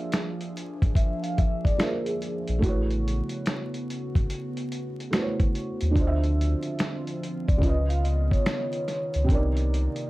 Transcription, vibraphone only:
0.96 1.22 E5 medium
1.23 1.37 F5 medium
1.37 1.63 E5 medium
1.64 1.78 D5 medium
1.79 2.05 A#4 medium
2.06 2.59 G#4 medium
7.48 7.62 D5 medium
7.62 7.88 D#5 medium
7.89 8.03 F5 medium
8.04 8.30 D#5 medium
8.31 9.25 C#5 medium

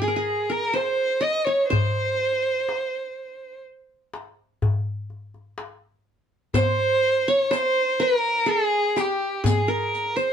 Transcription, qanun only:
0.02 0.16 G#4 medium
0.08 0.49 A#4 medium
0.16 1.38 G#4 medium
0.50 1.63 A#4 medium
0.73 1.53 C5 medium
1.21 2.16 D#5 medium
1.47 1.76 C#5 medium
1.70 3.61 C5 medium
6.54 7.34 C5 medium
7.28 7.57 C#5 medium
7.51 8.56 C5 medium
8.00 9.13 A#4 medium
8.46 9.02 G#4 medium
8.96 9.50 G4 medium
9.44 10.32 G#4 medium
9.68 10.32 A#4 medium
10.16 10.32 C5 medium

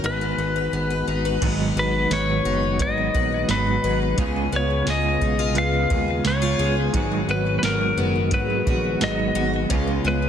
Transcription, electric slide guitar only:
0.06 1.05 B4 medium
1.79 2.14 B4 medium
2.13 2.82 C#5 loud
2.82 3.52 D#5 loud
3.51 3.98 B4 medium
4.56 4.90 C#5 medium
4.90 5.58 D#5 medium
5.58 6.28 F5 loud
6.27 6.74 C#5 medium
7.31 7.58 B4 medium
7.59 7.64 B4 medium
7.65 8.34 A#4 medium
8.34 8.98 B4 medium
9.04 9.50 D#5 loud
10.08 10.28 B4 medium

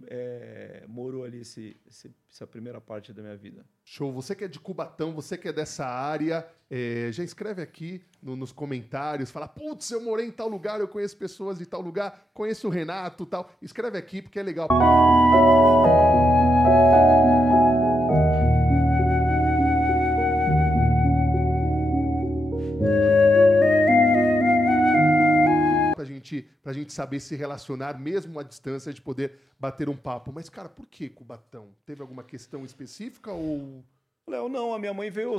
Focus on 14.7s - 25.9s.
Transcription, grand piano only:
14.70 15.81 E2 soft
14.70 16.13 B2 soft
14.70 15.09 B3 soft
14.70 14.97 F#4 soft
14.70 15.85 B4 medium
14.70 15.32 E5 medium
14.70 14.81 G#5 medium
14.80 15.23 D#4 soft
14.80 15.29 D#5 medium
14.80 15.32 F#5 medium
15.09 15.49 B3 soft
15.32 15.75 F#4 soft
15.32 15.82 C#5 medium
15.32 15.85 E5 medium
15.60 16.01 G#4 soft
15.84 18.06 E2 soft
15.84 16.62 B4 soft
15.84 16.65 D#5 medium
16.13 16.56 B2 soft
16.40 16.83 B3 soft
16.65 17.12 F#4 soft
16.65 16.92 C#5 soft
16.65 16.93 E5 medium
16.93 17.40 D#4 soft
16.93 17.47 D#5 soft
16.93 17.51 F#5 medium
17.24 17.69 B3 soft
17.51 17.99 F#4 soft
17.51 18.06 E5 soft
17.51 18.09 G#5 medium
17.82 18.11 G#4 soft
18.09 20.42 D#2 soft
18.09 20.16 A#4 soft
18.09 22.22 D#5 soft
18.41 18.87 A#2 soft
18.70 19.17 C#4 soft
18.99 19.46 F#4 soft
19.29 19.76 D#4 soft
19.58 20.05 C#4 soft
19.89 20.35 F#4 soft
20.18 20.64 A#4 soft
20.47 22.77 D#2 soft
20.75 21.21 A#2 soft
21.04 21.51 C#4 soft
21.34 21.81 F#4 soft
21.62 22.10 D#4 soft
21.92 22.41 C#4 soft
22.23 22.69 F#4 soft
22.52 22.80 A#4 soft
22.80 24.90 G#2 soft
23.08 23.51 D#4 soft
23.35 23.78 F4 soft
23.61 24.04 D#4 soft
23.88 24.31 B3 soft
24.14 24.57 F4 soft
24.41 24.83 B3 soft
24.68 25.10 D#4 soft
24.94 25.36 D#3 soft
25.20 25.62 D#4 soft
25.46 25.88 F4 soft
25.72 25.94 D#4 soft

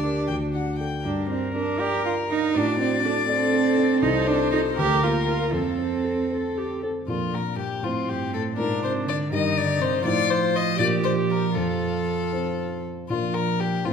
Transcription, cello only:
0.00 0.79 D4 medium
1.05 1.28 D4 medium
1.30 1.55 C4 medium
1.56 1.81 D4 medium
1.80 2.05 G4 medium
2.06 2.14 F4 medium
2.31 2.58 D#4 medium
2.57 2.80 D4 medium
2.80 3.03 C4 medium
3.04 3.28 D4 medium
3.29 4.04 C4 medium
4.02 4.28 D#4 medium
4.27 4.51 D4 medium
4.52 4.60 D#4 medium
4.78 5.05 G4 medium
5.03 5.27 F4 medium
5.27 5.54 F4 medium
5.53 6.83 C4 medium
7.06 7.31 F2 soft
7.32 7.40 A#2 soft
7.56 7.64 G2 soft
7.84 7.92 F2 soft
8.09 8.35 G2 soft
8.34 8.60 A2 medium
8.58 8.85 A#2 medium
8.84 9.08 C3 medium
9.06 9.33 D3 medium
9.32 9.56 D#3 medium
9.55 9.81 D3 medium
9.79 10.04 C3 medium
10.05 12.86 F3 medium
13.11 13.82 F3 soft
13.86 13.93 F3 medium

